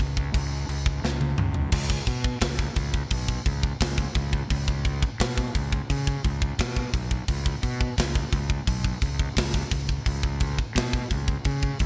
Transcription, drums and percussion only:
0.00 kick medium
0.00 crash medium
0.17 kick medium
0.34 kick loud
0.34 crash medium
0.69 crash medium
0.86 kick medium
1.05 snare medium
1.21 high tom medium
1.38 mid tom loud
1.54 floor tom medium
1.72 kick medium
1.72 crash loud
1.72 crash medium
1.90 kick medium
2.07 kick medium
2.07 crash medium
2.24 kick loud
2.41 kick medium
2.41 snare loud
2.41 crash medium
2.59 kick medium
2.76 kick medium
2.76 crash medium
2.94 kick medium
3.10 kick medium
3.10 crash medium
3.28 kick medium
3.46 kick medium
3.46 crash medium
3.63 kick medium
3.81 kick medium
3.81 snare loud
3.81 crash medium
3.98 kick medium
4.15 kick medium
4.15 crash medium
4.33 kick medium
4.50 kick medium
4.50 crash medium
4.68 kick medium
4.85 kick medium
4.85 crash medium
5.03 kick loud
5.20 kick medium
5.20 snare loud
5.20 crash medium
5.38 kick loud
5.55 kick medium
5.55 crash medium
5.72 kick loud
5.90 kick medium
5.90 crash medium
6.07 kick medium
6.25 kick medium
6.25 crash medium
6.42 kick medium
6.59 kick loud
6.59 snare loud
6.59 crash medium
6.76 kick medium
6.94 kick medium
6.94 crash medium
7.11 kick medium
7.28 kick medium
7.28 crash medium
7.46 kick medium
7.63 kick medium
7.63 crash medium
7.81 kick loud
7.98 kick medium
7.98 snare loud
7.98 crash medium
8.15 kick medium
8.33 kick medium
8.33 crash medium
8.50 kick medium
8.67 kick medium
8.67 crash medium
8.84 kick medium
9.02 kick medium
9.02 crash medium
9.19 kick medium
9.37 kick medium
9.37 snare loud
9.37 crash loud
9.54 kick medium
9.71 kick loud
9.71 crash medium
9.89 kick medium
10.06 kick medium
10.06 crash medium
10.23 kick medium
10.40 kick medium
10.40 crash medium
10.59 kick medium
10.76 kick medium
10.76 snare loud
10.76 crash medium
10.93 kick medium
11.11 kick medium
11.11 crash medium
11.28 kick medium
11.45 kick medium
11.45 crash medium
11.63 kick medium
11.79 kick medium
11.79 crash medium

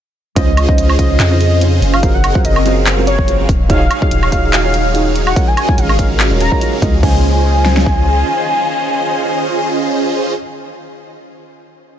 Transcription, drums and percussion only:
0.36 kick loud
0.36 closed hi-hat medium
0.57 closed hi-hat medium
0.57 high woodblock medium
0.69 kick loud
0.78 closed hi-hat medium
0.90 high woodblock medium
0.99 kick medium
0.99 closed hi-hat medium
1.20 clap loud
1.20 closed hi-hat medium
1.41 closed hi-hat medium
1.61 closed hi-hat medium
1.82 closed hi-hat medium
1.94 high woodblock medium
2.03 kick loud
2.03 closed hi-hat medium
2.24 closed hi-hat medium
2.24 high woodblock medium
2.35 kick loud
2.45 closed hi-hat medium
2.56 high woodblock medium
2.66 closed hi-hat medium
2.86 clap loud
2.86 closed hi-hat medium
3.07 closed hi-hat medium
3.19 kick medium
3.28 closed hi-hat medium
3.49 kick loud
3.49 closed hi-hat medium
3.70 kick loud
3.70 closed hi-hat medium
3.91 closed hi-hat medium
3.91 high woodblock medium
4.02 kick loud
4.11 closed hi-hat medium
4.23 high woodblock medium
4.32 kick medium
4.32 closed hi-hat medium
4.53 clap loud
4.53 closed hi-hat medium
4.74 closed hi-hat medium
4.95 closed hi-hat medium
5.16 closed hi-hat medium
5.27 high woodblock medium
5.36 kick loud
5.36 closed hi-hat medium
5.57 closed hi-hat medium
5.57 high woodblock medium
5.69 kick loud
5.78 closed hi-hat medium
5.89 high woodblock medium
5.99 kick medium
5.99 closed hi-hat medium
6.20 clap loud
6.20 closed hi-hat medium
6.41 closed hi-hat medium
6.52 kick medium
6.61 closed hi-hat medium
6.82 kick loud
6.82 closed hi-hat medium
7.03 kick loud
7.03 crash medium
7.66 snare medium
7.77 snare medium
7.86 kick medium

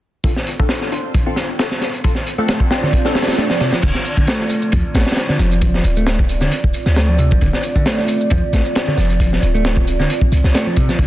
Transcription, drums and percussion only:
0.24 kick medium
0.24 closed hi-hat medium
0.36 snare soft
0.47 closed hi-hat medium
0.60 kick medium
0.69 snare loud
0.69 closed hi-hat medium
0.82 snare soft
0.92 closed hi-hat medium
1.14 kick loud
1.14 closed hi-hat medium
1.36 snare soft
1.36 closed hi-hat medium
1.59 snare loud
1.59 closed hi-hat medium
1.71 snare soft
1.81 snare soft
1.81 closed hi-hat medium
1.94 closed hi-hat soft
2.04 kick loud
2.04 closed hi-hat medium
2.15 snare soft
2.26 closed hi-hat medium
2.48 snare medium
2.48 closed hi-hat medium
2.60 kick medium
2.71 snare loud
2.71 closed hi-hat medium
2.83 snare soft
2.93 kick medium
2.93 closed hi-hat medium
3.05 snare soft
3.15 snare medium
3.15 closed hi-hat medium
3.22 snare medium
3.22 closed hi-hat medium
3.28 snare medium
3.28 closed hi-hat medium
3.33 snare medium
3.33 closed hi-hat medium
3.38 snare loud
3.38 closed hi-hat medium
3.50 snare loud
3.50 closed hi-hat medium
3.60 snare medium
3.60 closed hi-hat medium
3.72 snare medium
3.72 closed hi-hat medium
3.82 kick loud
3.82 closed hi-hat medium
3.82 crash medium
3.82 shaker soft
3.95 snare medium
4.05 closed hi-hat medium
4.05 shaker medium
4.17 kick medium
4.17 shaker soft
4.27 snare loud
4.27 closed hi-hat medium
4.27 shaker soft
4.41 snare soft
4.50 closed hi-hat medium
4.50 shaker medium
4.62 shaker soft
4.72 kick loud
4.72 closed hi-hat medium
4.72 shaker soft
4.95 snare medium
4.95 closed hi-hat medium
4.95 shaker medium
5.00 snare medium
5.00 closed hi-hat medium
5.07 snare medium
5.07 closed hi-hat medium
5.07 shaker soft
5.12 snare medium
5.12 closed hi-hat medium
5.17 snare loud
5.17 closed hi-hat medium
5.17 shaker soft
5.29 snare medium
5.39 snare soft
5.39 closed hi-hat medium
5.39 shaker medium
5.51 closed hi-hat soft
5.51 shaker soft
5.61 kick loud
5.61 closed hi-hat medium
5.61 shaker soft
5.74 snare soft
5.84 closed hi-hat medium
5.84 shaker medium
5.97 shaker soft
6.07 snare loud
6.07 closed hi-hat medium
6.07 shaker soft
6.19 kick medium
6.29 closed hi-hat medium
6.29 shaker medium
6.41 snare soft
6.41 shaker soft
6.51 closed hi-hat medium
6.51 shaker soft
6.64 kick medium
6.74 closed hi-hat medium
6.74 shaker medium
6.86 snare soft
6.86 shaker soft
6.96 snare loud
6.96 closed hi-hat medium
6.96 shaker soft
7.19 closed hi-hat medium
7.19 shaker medium
7.31 kick medium
7.31 shaker soft
7.41 kick loud
7.41 closed hi-hat medium
7.41 shaker soft
7.53 snare soft
7.63 closed hi-hat medium
7.63 shaker medium
7.76 kick medium
7.76 shaker soft
7.86 snare loud
7.86 closed hi-hat medium
7.86 shaker soft
7.98 snare soft
8.08 closed hi-hat medium
8.08 shaker medium
8.21 shaker soft
8.30 kick loud
8.30 closed hi-hat medium
8.30 shaker soft
8.53 snare medium
8.53 closed hi-hat medium
8.53 shaker medium
8.65 shaker soft
8.75 snare loud
8.75 closed hi-hat medium
8.75 shaker soft
8.88 snare soft
8.98 snare soft
8.98 closed hi-hat medium
8.98 shaker medium
9.09 closed hi-hat soft
9.09 shaker soft
9.20 kick loud
9.20 closed hi-hat medium
9.20 shaker soft
9.33 snare soft
9.43 closed hi-hat medium
9.43 shaker medium
9.55 shaker soft
9.65 snare loud
9.65 closed hi-hat medium
9.65 shaker soft
9.77 kick medium
9.87 closed hi-hat medium
9.87 shaker medium
10.00 snare soft
10.00 shaker soft
10.10 closed hi-hat medium
10.10 shaker soft
10.21 kick medium
10.32 closed hi-hat medium
10.32 shaker medium
10.44 snare soft
10.44 shaker soft
10.55 snare loud
10.55 closed hi-hat medium
10.55 shaker soft
10.77 kick loud
10.77 closed hi-hat medium
10.77 shaker medium
10.89 snare soft
10.89 shaker soft
10.99 kick loud
10.99 closed hi-hat medium
10.99 shaker soft

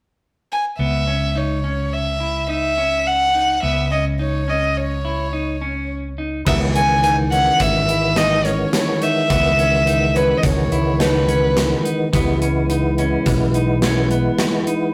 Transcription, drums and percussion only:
6.46 kick medium
6.46 crash medium
6.75 closed hi-hat medium
7.04 closed hi-hat medium
7.32 closed hi-hat medium
7.60 kick medium
7.60 closed hi-hat medium
7.89 closed hi-hat medium
8.16 snare medium
8.16 closed hi-hat medium
8.45 snare soft
8.45 closed hi-hat soft
8.73 snare medium
8.73 closed hi-hat medium
9.02 closed hi-hat medium
9.30 kick loud
9.30 closed hi-hat medium
9.59 closed hi-hat soft
9.87 closed hi-hat medium
10.16 closed hi-hat soft
10.43 kick medium
10.43 closed hi-hat medium
10.72 closed hi-hat medium
11.00 snare medium
11.00 closed hi-hat medium
11.29 closed hi-hat medium
11.57 snare medium
11.57 closed hi-hat medium
11.85 closed hi-hat medium
12.13 kick loud
12.13 closed hi-hat medium
12.42 closed hi-hat medium
12.70 closed hi-hat medium
12.98 closed hi-hat medium
13.26 kick medium
13.26 closed hi-hat medium
13.54 closed hi-hat medium
13.82 snare medium
13.82 closed hi-hat medium
14.11 closed hi-hat soft
14.39 snare medium
14.39 closed hi-hat medium
14.67 closed hi-hat medium

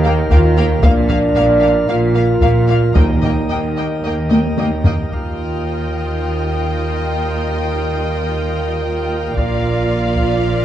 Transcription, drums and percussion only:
0.30 taiko medium
0.83 taiko loud
1.10 taiko low-mid soft
2.41 taiko medium
2.95 taiko medium
3.23 taiko low-mid soft
4.31 taiko high medium
4.58 taiko high medium
4.84 taiko low medium
5.11 taiko soft
9.37 taiko medium
10.16 taiko soft

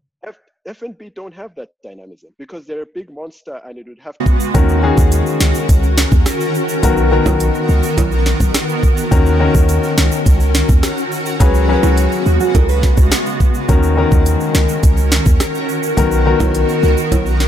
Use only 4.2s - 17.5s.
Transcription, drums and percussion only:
4.26 kick medium
4.26 shaker medium
4.40 shaker medium
4.55 kick loud
4.55 closed hi-hat medium
4.55 shaker medium
4.69 shaker medium
4.98 kick loud
4.98 shaker medium
5.12 closed hi-hat medium
5.12 shaker medium
5.26 shaker medium
5.40 snare loud
5.40 shaker medium
5.55 shaker medium
5.69 kick loud
5.69 closed hi-hat medium
5.69 shaker medium
5.83 shaker medium
5.97 snare loud
5.97 shaker medium
6.12 kick loud
6.12 shaker medium
6.26 cross-stick medium
6.26 snare medium
6.26 closed hi-hat medium
6.26 shaker medium
6.41 shaker medium
6.55 shaker medium
6.69 shaker medium
6.83 kick loud
6.83 closed hi-hat medium
6.83 shaker medium
6.97 shaker medium
7.26 kick medium
7.26 high timbale medium
7.26 shaker medium
7.40 closed hi-hat medium
7.40 shaker medium
7.55 shaker medium
7.69 shaker medium
7.83 shaker medium
7.98 kick loud
7.98 closed hi-hat medium
7.98 high timbale medium
7.98 shaker medium
8.12 shaker medium
8.26 snare medium
8.26 shaker medium
8.40 kick loud
8.40 shaker medium
8.54 cross-stick medium
8.54 snare loud
8.54 closed hi-hat medium
8.54 shaker medium
8.69 shaker medium
8.83 kick loud
8.83 shaker medium
8.97 shaker medium
9.12 kick loud
9.12 closed hi-hat medium
9.12 shaker medium
9.26 shaker medium
9.55 kick loud
9.55 shaker medium
9.69 closed hi-hat medium
9.69 shaker medium
9.83 shaker medium
9.97 snare loud
9.97 shaker medium
10.12 shaker medium
10.26 kick loud
10.26 closed hi-hat medium
10.26 shaker medium
10.40 shaker medium
10.55 snare loud
10.55 shaker medium
10.69 kick loud
10.69 shaker medium
10.83 cross-stick medium
10.83 snare medium
10.83 closed hi-hat medium
10.83 shaker medium
10.98 shaker medium
11.12 shaker medium
11.26 shaker medium
11.40 kick loud
11.40 closed hi-hat medium
11.40 shaker medium
11.54 shaker medium
11.83 high timbale medium
11.83 shaker medium
11.97 closed hi-hat medium
11.97 shaker medium
12.12 shaker soft
12.26 shaker medium
12.40 shaker medium
12.55 kick loud
12.55 closed hi-hat medium
12.55 high timbale medium
12.55 shaker medium
12.69 shaker soft
12.83 kick medium
12.83 snare medium
12.83 shaker soft
12.97 kick loud
12.97 shaker medium
13.12 cross-stick loud
13.12 snare loud
13.12 closed hi-hat medium
13.12 shaker medium
13.26 shaker soft
13.40 kick medium
13.40 shaker medium
13.54 shaker medium
13.69 kick loud
13.69 closed hi-hat medium
13.69 shaker medium
13.83 shaker medium
14.12 kick loud
14.12 shaker medium
14.26 closed hi-hat medium
14.26 shaker medium
14.40 shaker soft
14.55 snare loud
14.55 shaker medium
14.69 shaker medium
14.83 kick loud
14.83 closed hi-hat medium
14.83 shaker medium
14.97 shaker soft
15.11 snare loud
15.11 shaker medium
15.26 kick loud
15.26 shaker medium
15.40 cross-stick loud
15.40 snare medium
15.40 closed hi-hat medium
15.40 shaker medium
15.55 shaker soft
15.69 shaker medium
15.83 shaker medium
15.97 kick loud
15.97 closed hi-hat medium
15.97 shaker medium
16.12 shaker medium
16.40 kick loud
16.40 high timbale medium
16.40 shaker medium
16.55 closed hi-hat medium
16.55 shaker medium
16.69 shaker soft
16.83 shaker medium
16.97 shaker medium
17.12 kick loud
17.12 closed hi-hat medium
17.12 high timbale medium
17.12 shaker medium
17.26 shaker soft
17.40 snare medium
17.40 shaker medium

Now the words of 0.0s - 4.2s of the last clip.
F- FNB don't have that dynamism because they're a big monster and it would have